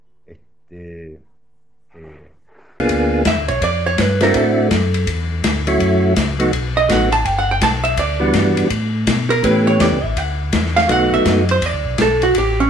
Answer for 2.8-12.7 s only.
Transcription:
Already playing: A#3 B3 D4 F4 G#4
2.89 D2, kick, ride
3.25 E2 E5, kick, snare, hi-hat pedal, ride
3.37 D2
3.48 B1 C#5, ride
3.61 F2 D5, kick, ride
3.86 C#5
3.98 G2 B4, kick, snare, hi-hat pedal, ride
4.21 A3 C4 D4 E4 F#4 A#4, snare, ride
4.34 A2 A4, kick, ride
4.71 F#2, kick, snare, hi-hat pedal, ride
4.94 ride
5.07 E2, kick, ride
5.44 D2, kick, snare, hi-hat pedal, ride
5.67 F#3 A3 C#4 E4 F#4, ride
5.80 F#2, kick, ride
6.16 C#2, kick, snare, hi-hat pedal, ride
6.39 F#3 A3 B3 D#4 F#4, ride
6.53 B1, kick, ride
6.77 D#5
6.89 A1 F#3 A3 B3 D#4 F#4 F#5, kick, snare, hi-hat pedal, ride
7.12 A5, ride
7.25 G1 G5, kick, ride
7.39 F#5
7.51 G5
7.61 B1 A5, kick, snare, hi-hat pedal, ride
7.84 E5, ride
7.97 D2 D5, kick, ride
8.20 E3 G3 B3 D4 F#4
8.33 G2, kick, snare, hi-hat pedal, ride
8.56 G2, ride
8.70 A2, kick, ride
9.07 B2, kick, snare, hi-hat pedal, ride
9.30 A#4, ride
9.43 A2 E3 A3 B3 C#4 G4 B4, kick, ride
9.67 C#5
9.80 E2 D5, kick, snare, hi-hat pedal, ride
9.91 C#2
10.03 A1 E5
10.16 D2 F#5, kick, ride
10.53 E2, kick, snare, hi-hat pedal, ride
10.66 snare
10.76 F5, snare, ride
10.88 B1 F#3 A3 B3 D#4 F#4 F#5, kick, ride
11.12 B1 E5
11.25 F#2 D#5, kick, snare, hi-hat pedal, ride
11.49 C5, ride
11.62 E2, kick, ride
11.66 D5
11.73 D2
11.85 B1
11.98 B1 A4, kick, snare, hi-hat pedal, ride
12.22 F#4, ride
12.35 A1 G4, kick, ride
12.60 C#4

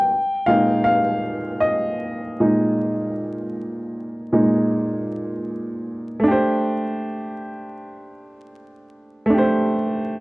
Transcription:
Already playing: G5
0.46 A#2 G#3 D#4 F5
0.84 F5
1.60 D#5
2.40 A#2 G#3 D#4
4.32 A#2 G#3 D#4
6.20 A3 D4
6.28 G4 C5
9.26 A3
9.30 D4 G4
9.38 C5

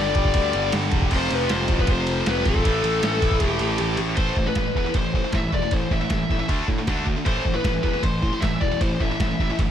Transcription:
Already playing: G1 G2 D3 G3 D5
0.15 G1, kick, ride
0.25 kick
0.34 D2, kick, ride
0.53 G1, ride
0.72 G1, snare, ride
0.92 E1, kick, ride
1.02 kick
1.11 F1 F2 C3 F3, kick, crash
1.16 C5
1.30 F1 B4, ride
1.49 F1 C5, snare, ride
1.68 A1, kick, ride
1.78 B4, kick
1.87 F1 C5, kick, ride
2.07 ride
2.26 F1 B4, snare, ride
2.45 G#1 A4, kick, ride
2.55 kick
2.64 A1 A2 E3 A3, kick, ride
2.84 A1, ride
3.03 A1, snare, ride
3.22 A1, kick, ride
3.31 kick
3.40 E1, kick, ride
3.46 G4
3.59 A1, ride
3.78 A1, ride
3.97 A1, ride
4.16 A1 A2 E3 A3 C5, kick, ride bell
4.36 A1 A2 E3, kick
4.47 A2 E3 B4
4.55 A1 A2 E3, kick, snare, ride bell
4.75 E2 A2 E3 B4, kick
4.86 A2 E3
4.94 A1 A2 E3 C5, kick, ride bell
5.14 A2 E3, kick
5.24 A2 E3
5.33 A1 A2 E3 E5, kick, snare, ride bell
5.52 E1 A2 E3 D5, kick
5.62 A2 E3
5.71 A1 A2 E3 C5, kick, ride bell
5.91 A1 A2 E3 E5, kick
6.01 A2 E3
6.10 A1 A2 E3, kick, snare, ride bell
6.30 A1 A2 E3, kick
6.39 A2 E3
6.48 D2 D3 A3 D4, kick, ride bell
6.68 A2 D3 A3, kick
6.79 D3 A3
6.87 D2 D3 A3 D4, kick, snare, ride bell
7.06 D3 A3, kick
7.17 D3 A3
7.26 A1 A2 E3 A3 C5, kick, ride bell
7.45 A1 A2 E3, kick
7.54 A2 E3 B4
7.64 A1 A2 E3, kick, snare, ride bell
7.83 E2 A2 E3 B4, kick
7.93 A2 E3
8.03 A1 A2 E3 C5, kick, ride bell
8.22 A2 E3, kick
8.33 A2 E3
8.40 A1 A2 E3 E5, kick, snare, ride bell
8.60 E1 A2 E3 D5, kick
8.71 A2 E3
8.81 A1 A2 E3 C5, kick, ride bell
9.00 A1 A2 E3 E5, kick
9.11 A2 E3
9.20 A1 A2 E3, kick, snare, ride bell
9.39 A1 A2 E3, kick
9.51 A2 E3
9.58 G1 A2 E3, kick, ride bell

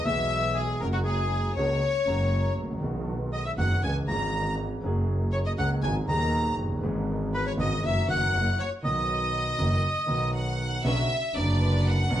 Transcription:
0.04 B1 B2 E3 G#3 B3 G#4 E5
0.54 G#4
0.80 F#1 F#2 C#3 F#3 G#3 A#3 F#4 A#4
0.93 F#4
1.05 G#4
1.55 C#2 C#3 G#3 A#3 F#4 C#5
2.05 F#1 F#2 C#3 F#3 G#3 A#3 F#4
2.57 A1
2.64 G#1
2.70 A1
2.76 A#1 D#3
2.82 B1 B2 G#3 B3 F#4
3.32 D#5
3.45 E5
3.57 F#1 F#2 D#3 G#3 B3 F#4 F#5
3.82 C#2 C#3 E3 G#3 C#4 G#4 G#5
4.06 G#1 G#2 E3 G#3 C#4 A#5
4.10 G#4
4.83 F#1 F#2 F#3 A#3 C#4 G#4
5.33 C#5
5.45 D#5
5.58 C#2 C#3 F#3 A#3 C#4 G#4 F#5
5.82 G#1 G#2 F#3 B3 D#4 G#4 G#5
6.06 D#1 D#2 F#3 B3 D#4 G#4 A#5
6.58 F#1
6.64 F1
6.71 F#1
6.77 G1
6.81 G#1 G#2 E3 G#3 C#4 G#4
7.34 B4
7.47 C#5
7.57 G#1 G#2 E3 G#3 C#4 G#4 D#5
7.83 F#1 F#2 D#3 F#3 B3 F#4 E5
8.07 F#1 F#2 D#3 F#3 B3 F#4 F#5
8.33 F#1 F#2 C#3 F#3 A#3 E4
8.59 C#5
8.82 B1 B2 D#3 F#3 B3 F#4 D#5
9.58 F#1 F#2 D#3 F#3 B3 F#4
10.06 B1 B2 D#3 F#3 B3 F#4
10.35 F#5
10.84 B1 B2 C#3 F#3 B3 C#4 D4 B4 E5
11.33 F#1 F#2 D3 F#3 B3 D4 B4 D5
11.37 D4
11.86 F#5
12.09 B1 B2 F#3 B3 C#4 D4 B4

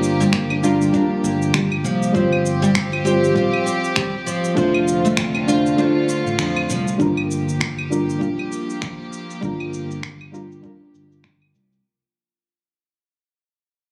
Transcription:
Already playing: G1 F3 G3 A#3 D4 F4 G4 A#4
0.03 shaker
0.20 G3, shaker
0.33 A#3, finger snap, kick, shaker
0.50 D4, claves
0.63 G3 D4 F4 A#4, shaker
0.82 shaker
0.91 G3 D4 F4, kick, shaker
0.96 A#4
1.24 G1 A#3, shaker
1.42 shaker
1.54 G3, finger snap, kick, shaker
1.72 claves
1.84 C2 F3, shaker
2.03 shaker
2.13 G1 F3 G3 C4 F4 G4, kick, shaker
2.17 C5
2.33 claves
2.46 shaker
2.62 G3, shaker
2.75 C4, finger snap, kick, shaker
2.92 F4, claves
3.05 G3 C4 F4 G4 C5, shaker
3.24 shaker
3.34 A#1 G3 C4 F4 C5, kick, shaker
3.53 claves
3.66 C4, shaker
3.84 shaker
3.96 G3, finger snap, kick, shaker
4.26 F3, shaker
4.45 shaker
4.55 F1 D3 F3 A3 D4 F4 C5, kick, shaker
4.74 claves
4.88 shaker
5.05 A3, shaker
5.17 C4, finger snap, kick, shaker
5.35 D4, claves
5.47 A3 D4 F4 C5, shaker
5.66 shaker
5.76 A3 D4 F4, shaker
5.80 C5
6.09 F4, shaker
6.26 A1, shaker
6.39 F2 F3, finger snap, shaker
6.56 claves
6.69 C2 F3, shaker
6.88 shaker
6.98 G1 F3 G3 A#3 D4 F4 G4 A#4, kick, shaker
7.17 claves
7.31 shaker
7.49 shaker
7.61 finger snap, kick, shaker
7.79 claves
7.90 G3 D4 F4 A#4, shaker
8.10 shaker
8.19 A#1 G3 D4 F4, kick, shaker
8.23 A#4
8.39 claves
8.52 shaker
8.70 shaker
8.82 finger snap, kick, shaker
9.13 shaker
9.31 shaker
9.41 G1 G3 D4 F4 A#4, kick, shaker
9.60 claves
9.74 shaker
9.91 shaker
10.03 finger snap, kick, shaker
10.21 claves
10.32 G3 D4 F4 A#4, shaker
10.52 shaker
10.62 G3 D4 F4, kick, shaker
10.66 A#4
10.94 G1, shaker
11.12 shaker
11.24 finger snap, kick, shaker
11.42 claves
11.55 C2, shaker
11.72 shaker

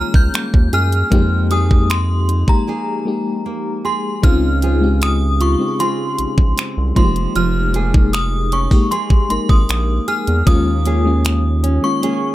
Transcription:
Already playing: D#3 G3 G#3 A#3 C#4 F4 G#4 F6
0.14 C#2 G6, kick
0.34 A#3, finger snap, closed hi-hat
0.54 D#2, kick
0.73 F#2 G#4 F6, closed hi-hat
0.92 closed hi-hat
1.10 F2 F3 G#3 A#3 D#4 G4, kick, closed hi-hat
1.51 A#3 D#4 G#4 D#6, closed hi-hat
1.69 G#3 A#3 D#4 G4, kick
1.90 C6, finger snap, closed hi-hat
2.29 D#4, closed hi-hat
2.47 G#3 A#3 D#4 G4 A#5, kick
2.67 A#3 D#4 G#4
3.05 G#3 A#3 D#4 G4
3.46 A#3
3.85 G#4 C6
4.22 C#2 C#3 G#3 C4 D#4 F4 F6, kick, closed hi-hat
4.62 C4 F4 G#4, closed hi-hat
4.81 G#3 C4 D#4 G4
5.02 D#6, finger snap, closed hi-hat
5.40 F4 C#6, closed hi-hat
5.59 G#3 C4 D#4 G4
5.68 G#4
5.79 C4 F4 G#4 C6, closed hi-hat
6.19 A#1, closed hi-hat
6.38 A#1, kick
6.57 C4, finger snap, closed hi-hat
6.77 C2
6.95 F1 F3 G#3 A#3 D#4 F4 C6, kick, closed hi-hat
7.05 G4
7.16 closed hi-hat
7.35 F1 F3 F6, closed hi-hat
7.74 A#3 D#4 G#4, closed hi-hat
7.92 G#3 A#3 D#4 G#4, kick
8.13 D#6, finger snap, closed hi-hat
8.52 C#4 C#6, closed hi-hat
8.70 G#3 A#3 D#4 G4, kick
8.91 A#3 D#4 G#4 C6, closed hi-hat
9.10 kick
9.29 G#1 G#3 A#3 D#4 A#4 C6, closed hi-hat
9.49 G#1 D#6, kick
9.69 A#1 A#3, finger snap, closed hi-hat
10.08 G#4 F6, closed hi-hat
10.27 E2, closed hi-hat
10.46 D#2 D#3 G#3 A#3 C#4 F4 D#6, kick, closed hi-hat
10.85 A#3 C#4 G#4, closed hi-hat
11.04 G#3 A#3 C#4 F4
11.25 finger snap, closed hi-hat
11.63 C#4, closed hi-hat
11.82 G#3 A#3 C#4 F4 C#6
12.02 A#3 C#4 G#4, closed hi-hat

